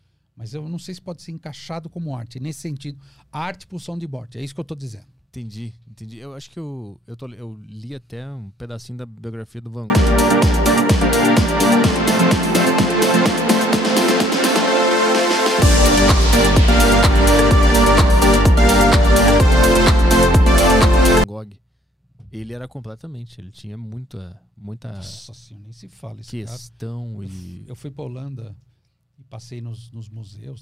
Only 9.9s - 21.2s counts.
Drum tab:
CC |------------------------------------------------|------------------------------------------------|------------------------------------------------|x-----------------------------------------------|
HH |x--x--o--x--x--x--o--x--x--x--o--x--x--x--o--x--|x--x--o--x--x--o--o--x--x--x--o--x--x--x--o--x--|x--x--o--x--x--x--o--x--------------------------|x--x--o--x--x--x--o--x--x--x--o--x--x--x--o--x--|
SH |x-----x--x--x--x--x--x--x-----x--x--x--x--x--x--|x-----x--x--x--x--x--x--x-----x--x--x--x--x--x--|x-----x--x--x--x--x--x--------------------------|x--x--x--x--x--x--x--x--x--x--x--x--x--x--x--x--|
CP |------------------------------------------------|------------------------------------------------|------------------------------------------------|------------x-----------------------x-----------|
SD |o-----------o-----------o-----------o-----------|o-----o-----o-----o-----o-----o-----o-----o-----|o--o--o--o--o--o--o--o--------------o---o---o---|---------------------------------------------r--|
BD |o-----------o-----------o-----------o-----------|o-----------o-----------o-----------o-----------|o-----------o-----------------------------------|o-----------o-----------o-----------o-----------|

CC |------------------------------------------------|------------------------------------------------|
HH |x--x--o--x--x--o--o--x--x--x--o--x--x--x--o--x--|x--x--o--x--x--x--o--x--x--x--o--x--x--x--o--x--|
SH |x--x--x--x--x--x--x--x--x--x--x--x--x--x--x--x--|x--x--x--x--x--x--x--x--x--x--x--x--x--x--x--x--|
CP |------------x-----------------------x-----------|------------x-----------------------x-----------|
SD |---------------------------------------------r--|---------------------------------------------r--|
BD |o-----------o-----------o-----------o-----------|o-----------o-----------o-----------o-----------|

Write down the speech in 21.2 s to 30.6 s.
Gogh. Ele era completamente, ele tinha muita, muita Nossa senhora, nem se fala cara. questão e. Eu fui pra Holanda e passei nos, nos museus.